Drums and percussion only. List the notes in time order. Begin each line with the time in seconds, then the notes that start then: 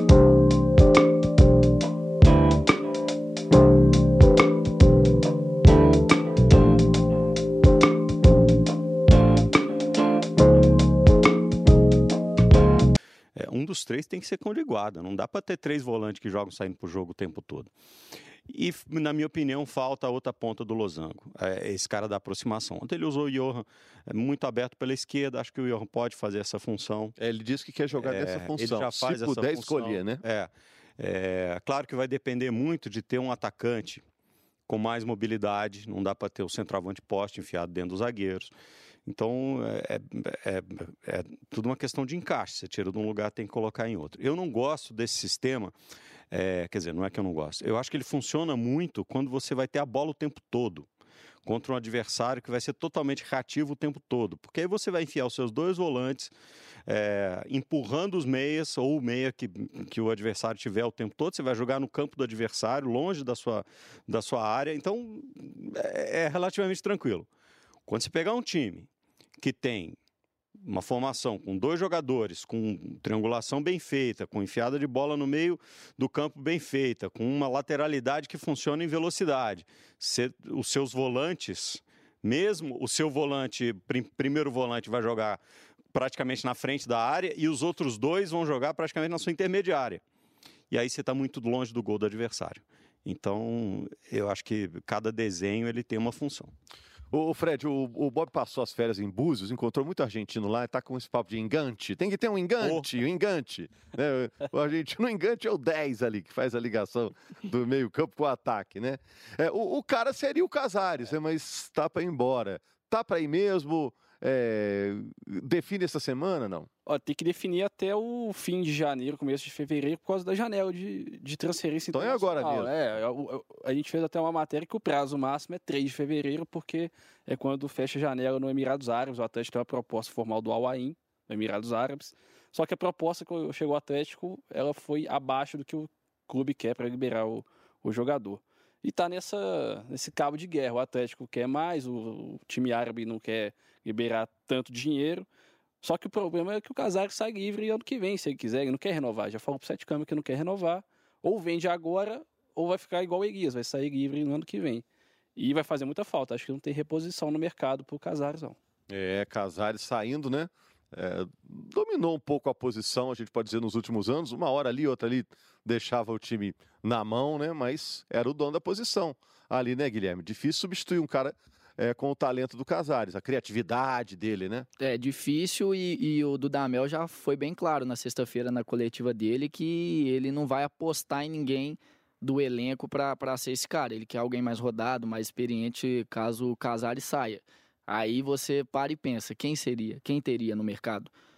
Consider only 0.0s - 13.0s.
0.09 kick, closed hi-hat
0.51 closed hi-hat
0.78 kick, closed hi-hat
0.95 cross-stick, closed hi-hat
1.23 closed hi-hat
1.38 kick, closed hi-hat
1.63 closed hi-hat
1.81 closed hi-hat
2.22 kick, closed hi-hat
2.51 closed hi-hat
2.67 cross-stick, closed hi-hat
2.94 closed hi-hat
3.08 closed hi-hat
3.37 closed hi-hat
3.53 closed hi-hat
3.93 closed hi-hat
4.21 kick, closed hi-hat
4.37 cross-stick, closed hi-hat
4.65 closed hi-hat
4.80 kick, closed hi-hat
5.05 closed hi-hat
5.23 closed hi-hat
5.65 kick, closed hi-hat
5.93 closed hi-hat
6.09 cross-stick, closed hi-hat
6.37 closed hi-hat
6.51 kick, closed hi-hat
6.79 closed hi-hat
6.94 closed hi-hat
7.36 closed hi-hat
7.64 kick, closed hi-hat
7.81 cross-stick, closed hi-hat
8.09 closed hi-hat
8.24 kick, closed hi-hat
8.49 closed hi-hat
8.66 closed hi-hat
9.08 kick, closed hi-hat
9.37 closed hi-hat
9.53 cross-stick, closed hi-hat
9.80 closed hi-hat
9.94 closed hi-hat
10.22 closed hi-hat
10.38 closed hi-hat
10.63 closed hi-hat
10.79 closed hi-hat
11.07 kick, closed hi-hat
11.23 cross-stick, closed hi-hat
11.52 closed hi-hat
11.67 kick, closed hi-hat
11.92 closed hi-hat
12.10 closed hi-hat
12.37 cross-stick, closed hi-hat
12.51 kick, closed hi-hat
12.79 closed hi-hat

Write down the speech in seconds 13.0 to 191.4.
é, um dos três tem que ser guarda. Não dá para ter três volantes que jogam saindo para o jogo o tempo todo. E, na minha opinião, falta a outra ponta do losango, é esse cara da aproximação. Ontem ele usou o Johan é, muito aberto pela esquerda, acho que o Johan pode fazer essa função. É, ele disse que quer jogar é, nessa função, ele já faz se essa puder função. escolher, né? É, é, claro que vai depender muito de ter um atacante com mais mobilidade, não dá para ter o centroavante poste enfiado dentro dos zagueiros. Então, é, é, é, é, tudo uma questão de encaixe. Você tira de um lugar, tem que colocar em outro. Eu não gosto desse sistema, é, quer dizer, não é que eu não gosto. Eu acho que ele funciona muito quando você vai ter a bola o tempo todo contra um adversário que vai ser totalmente reativo o tempo todo. Porque aí você vai enfiar os seus dois volantes, é, empurrando os meias, ou o meia que, que o adversário tiver o tempo todo, você vai jogar no campo do adversário, longe da sua, da sua área. Então, é, é relativamente tranquilo. Quando você pegar um time que tem uma formação com dois jogadores, com triangulação bem feita, com enfiada de bola no meio do campo bem feita, com uma lateralidade que funciona em velocidade, os seus volantes, mesmo o seu volante, primeiro volante, vai jogar praticamente na frente da área e os outros dois vão jogar praticamente na sua intermediária. E aí você está muito longe do gol do adversário. Então, eu acho que cada desenho ele tem uma função. O Fred, o, o, Bob passou as férias em Búzios, encontrou muito argentino lá e tá com esse papo de engante. Tem que ter um engante, oh. um engante. Né? O argentino engante é o 10 ali, que faz a ligação do meio campo com o ataque, né? É, o, o, cara seria o Casares, né? mas tá para ir embora. Tá para ir mesmo? É, define essa semana, não? Ó, tem que definir até o fim de janeiro, começo de fevereiro, por causa da janela de, de transferência então é agora mesmo. É, a, a, gente fez até uma matéria que o prazo máximo é 3 de fevereiro, porque é quando fecha a janela no Emirados Árabes. O Atlético tem uma proposta formal do Al-Ain, no Emirados Árabes. Só que a proposta que chegou ao Atlético, ela foi abaixo do que o clube quer para liberar o, o jogador. E tá nessa, nesse cabo de guerra. O Atlético quer mais, o, o time árabe não quer liberar tanto dinheiro. Só que o problema é que o Casares sai livre ano que vem, se ele quiser. Ele não quer renovar. Já falou pro Sete Câmara que não quer renovar. Ou vende agora, ou vai ficar igual o Elias, vai sair livre no ano que vem. E vai fazer muita falta. Acho que não tem reposição no mercado pro Casares, não. É, Casares saindo, né? É, dominou um pouco a posição, a gente pode dizer, nos últimos anos. Uma hora ali, outra ali, deixava o time na mão, né? Mas era o dono da posição ali, né, Guilherme? Difícil substituir um cara é, com o talento do Casares, a criatividade dele, né? É difícil e, e o Dudamel já foi bem claro na sexta-feira na coletiva dele que ele não vai apostar em ninguém do elenco para ser esse cara. Ele quer alguém mais rodado, mais experiente, caso o Casares saia. Aí você para e pensa, quem seria? Quem teria no mercado?